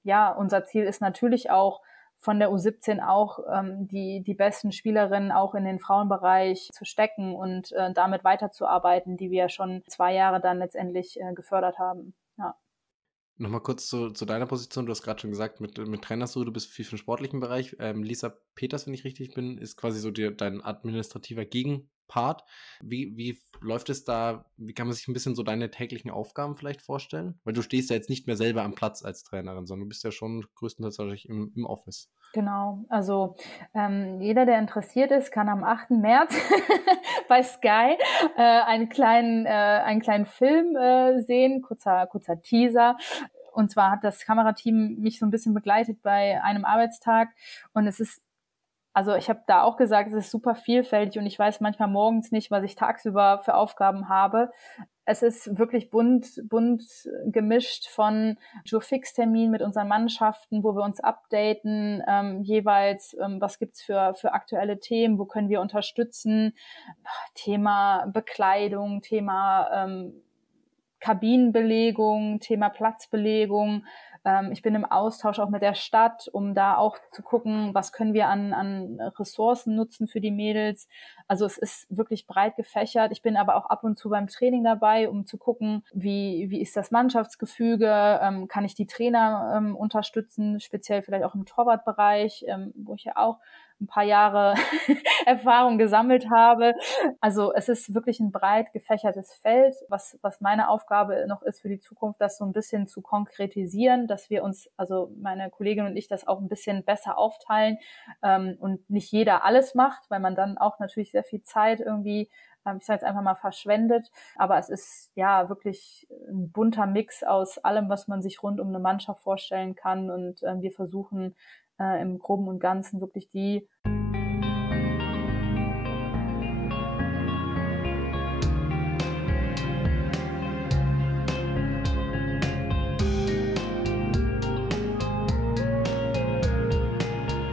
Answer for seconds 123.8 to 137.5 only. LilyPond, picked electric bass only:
\new Staff \with { instrumentName = "Picked electric bass" } { \clef bass \time 4/4 \key aes \major \tempo 4 = 105 aes,,4. ees,4 aes,,4. | bes,,4. f,4 f,8 des,8 des,8 | ees,4. bes,,4 ees,4. | des,4. aes,,4 aes,,8 f,,8 g,,8 |
aes,,4. aes,,8 aes,,4. aes,,8 | bes,,4. bes,,8 bes,,4. des,8 | }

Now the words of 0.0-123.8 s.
ja, unser Ziel ist natürlich auch von der U17 auch ähm, die die besten Spielerinnen auch in den Frauenbereich zu stecken und äh, damit weiterzuarbeiten, die wir schon zwei Jahre dann letztendlich äh, gefördert haben. Nochmal kurz zu, zu deiner Position. Du hast gerade schon gesagt, mit, mit Trainersuche, du bist viel für den sportlichen Bereich. Ähm, Lisa Peters, wenn ich richtig bin, ist quasi so die, dein administrativer Gegenpart. Wie, wie läuft es da? Wie kann man sich ein bisschen so deine täglichen Aufgaben vielleicht vorstellen? Weil du stehst ja jetzt nicht mehr selber am Platz als Trainerin, sondern du bist ja schon größtenteils im, im Office. Genau, also ähm, jeder, der interessiert ist, kann am 8. März bei Sky äh, einen kleinen, äh, einen kleinen Film äh, sehen, kurzer, kurzer Teaser. Und zwar hat das Kamerateam mich so ein bisschen begleitet bei einem Arbeitstag und es ist also ich habe da auch gesagt, es ist super vielfältig und ich weiß manchmal morgens nicht, was ich tagsüber für Aufgaben habe. Es ist wirklich bunt, bunt gemischt von Jour-Fix-Termin mit unseren Mannschaften, wo wir uns updaten, ähm, jeweils, ähm, was gibt's für, für aktuelle Themen, wo können wir unterstützen, Thema Bekleidung, Thema ähm, Kabinenbelegung, Thema Platzbelegung, ähm, ich bin im Austausch auch mit der Stadt, um da auch zu gucken, was können wir an, an Ressourcen nutzen für die Mädels. Also es ist wirklich breit gefächert. Ich bin aber auch ab und zu beim Training dabei, um zu gucken, wie, wie ist das Mannschaftsgefüge, ähm, kann ich die Trainer ähm, unterstützen, speziell vielleicht auch im Torwartbereich, ähm, wo ich ja auch ein paar Jahre Erfahrung gesammelt habe. Also es ist wirklich ein breit gefächertes Feld, was, was meine Aufgabe noch ist für die Zukunft, das so ein bisschen zu konkretisieren, dass wir uns, also meine Kollegin und ich, das auch ein bisschen besser aufteilen ähm, und nicht jeder alles macht, weil man dann auch natürlich sehr viel Zeit irgendwie ähm, ich sage jetzt einfach mal verschwendet. Aber es ist ja wirklich ein bunter Mix aus allem, was man sich rund um eine Mannschaft vorstellen kann. Und ähm, wir versuchen äh, im Groben und Ganzen wirklich die